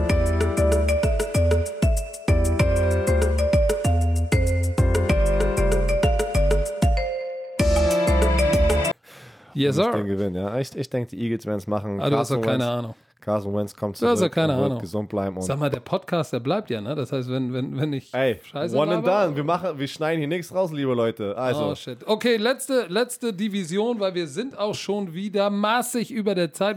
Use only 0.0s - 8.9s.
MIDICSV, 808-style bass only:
0, 0, Header, 1, 2, 480
1, 0, Start_track
1, 0, Key_signature, -1, "minor"
1, 0, Tempo, 625000
1, 74, Time_signature, 4, 2, 24, 8
1, 6847, End_track
2, 0, Start_track
2, 0, Title_t, "808-style bass"
2, 0, Program_c, 0, 38
2, 74, Note_on_c, 0, 40, 100
2, 377, Note_off_c, 0, 40, 0
2, 441, Note_on_c, 0, 38, 83
2, 732, Note_off_c, 0, 38, 0
2, 1033, Note_on_c, 0, 40, 103
2, 1232, Note_off_c, 0, 40, 0
2, 1752, Note_on_c, 0, 40, 91
2, 1951, Note_off_c, 0, 40, 0
2, 1993, Note_on_c, 0, 41, 105
2, 2297, Note_off_c, 0, 41, 0
2, 2360, Note_on_c, 0, 38, 89
2, 2652, Note_off_c, 0, 38, 0
2, 2953, Note_on_c, 0, 40, 100
2, 3257, Note_off_c, 0, 40, 0
2, 3320, Note_on_c, 0, 41, 94
2, 3612, Note_off_c, 0, 41, 0
2, 3671, Note_on_c, 0, 41, 89
2, 3870, Note_off_c, 0, 41, 0
2, 3912, Note_on_c, 0, 31, 101
2, 4217, Note_off_c, 0, 31, 0
2, 4281, Note_on_c, 0, 29, 91
2, 4573, Note_off_c, 0, 29, 0
2, 4874, Note_on_c, 0, 31, 103
2, 5072, Note_off_c, 0, 31, 0
2, 5833, Note_on_c, 0, 38, 105
2, 6032, Note_off_c, 0, 38, 0
2, 6201, Note_on_c, 0, 36, 87
2, 6492, Note_off_c, 0, 36, 0
2, 6553, Note_on_c, 0, 38, 93
2, 6751, Note_off_c, 0, 38, 0
2, 6847, End_track
0, 0, End_of_file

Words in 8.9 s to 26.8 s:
Yes, Ding sir. gewinnen. Ja, ich, ich denke, die Eagles werden es machen. Ah, du hast doch keine Ahnung. Carson Wentz kommt hast zurück, doch keine Ahnung. gesund bleiben. Und Sag mal, der Podcast, der bleibt ja, ne? Das heißt, wenn, wenn, wenn ich Ey, Scheiße one and done. Wir, machen, wir schneiden hier nichts raus, liebe Leute. Also, Oh shit. Okay, letzte, letzte Division, weil wir sind auch schon wieder massig über der Zeit.